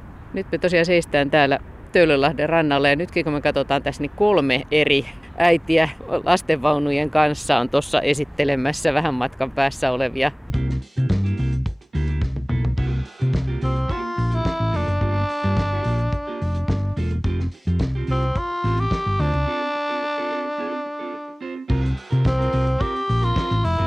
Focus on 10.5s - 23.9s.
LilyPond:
<<
  \new Staff \with { instrumentName = "Clean electric guitar" } { \time 4/4 \key c \mixolydian \tempo 4 = 108 <bes e' g'>16 r8 <bes e' g'>16 r16 <bes e' g'>16 <bes e' g'>16 r8. <bes e' g'>16 <bes e' g'>16 r8 <bes e' a'>16 r16 | <bes f' g'>16 r8 <bes f' g'>16 r16 <bes f' g'>16 <bes f' g'>16 r16 <bes f' g'>16 r8 <bes f' g'>16 r8 <bes f' a'>16 r16 | <bes f' g'>16 r8 <bes f' g'>16 r16 <bes f' g'>16 <bes f' g'>16 r8 <bes f' g'>16 r4 <bes f' a'>16 r16 | <c' f' g'>16 r8 <c' f' g'>16 r16 <c' f' g'>16 <c' f' g'>16 r8. <c' f' g'>16 r8. <c' f' c''>16 r16 |
<c' f' a'>16 r8 <c' f' a'>16 r16 <c' f' a'>16 <c' f' a'>16 r16 <c' f' a'>16 r8 <c' f' a'>16 r8 <c' f' c''>16 r16 | <c' f' bes'>16 r8 <c' f' bes'>16 r16 <c' f' bes'>16 <c' f' bes'>16 r16 <c' f' bes'>16 r8 <c' f' bes'>16 <c' f' bes'>16 r8 <c' f' bes'>16 | }
  \new Staff \with { instrumentName = "Tenor saxophone" } { \time 4/4 \key c \mixolydian r1 | r4. c'8 f'8~ f'32 f'32 e'8. d'8~ | d'2.~ d'8 r8 | r4. c'8 f'8. g'8. d'8~ |
d'2.~ d'8 r8 | r4 c'4 g'8. f'8. e'8 | }
  \new Staff \with { instrumentName = "Fingered electric bass" } { \clef bass \time 4/4 \key c \mixolydian c,8 r16 c16 g,8 c,8 r8 d,8 c,8 b,,8 | c,8 r16 c16 c,8 c,8 r8 bes,,8 r16 a,,16 f,,16 fis,,16 | g,,8 r16 g,16 g,,8 bes,,8 r8 f,,8 g,,8 e,,8 | f,,8 r16 f,16 c,8 c,8 r8 a,,8 r16 g,,16 d,16 cis,16 |
r1 | c,8 r16 c16 c,8 c,8 r8 bes,,8 r16 a,,16 f,,16 fis,,16 | }
  \new DrumStaff \with { instrumentName = "Drums" } \drummode { \time 4/4 <hh bd>16 <hh sn>16 hho16 hh16 <hh bd sn>16 hh16 hho16 hh16 <hh bd>16 hh16 hho16 hh16 <bd sn>16 tommh16 toml16 tomfh16 | <cymc bd>8 hho16 hh16 <hh bd sn>8 hho16 hh16 <hh bd>8 hho16 hh16 <hh bd sn>8 hho16 hh16 | <hh bd>8 hho16 hh16 <hh bd sn>8 hho16 hh16 <hh bd>8 hho16 hh16 <hh bd sn>8 hho16 hh16 | <hh bd>16 sn16 hho16 hh16 <hh bd sn>8 hho16 hh16 <hh bd>8 hho16 hh16 <hh bd sn>8 hho16 hh16 |
r4 r4 r4 r4 | <cymc bd>16 hh16 hho16 hh16 <hh bd sn>16 hh16 hho16 hh16 <hh bd>16 hh16 hho16 hh16 <hh bd sn>16 hh16 hho16 hh16 | }
>>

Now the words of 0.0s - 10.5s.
Nyt me tosiaan seistään täällä Töölönlahden rannalla ja nytkin kun me katsotaan tässä, niin kolme eri äitiä lastenvaunujen kanssa on tuossa esittelemässä vähän matkan päässä olevia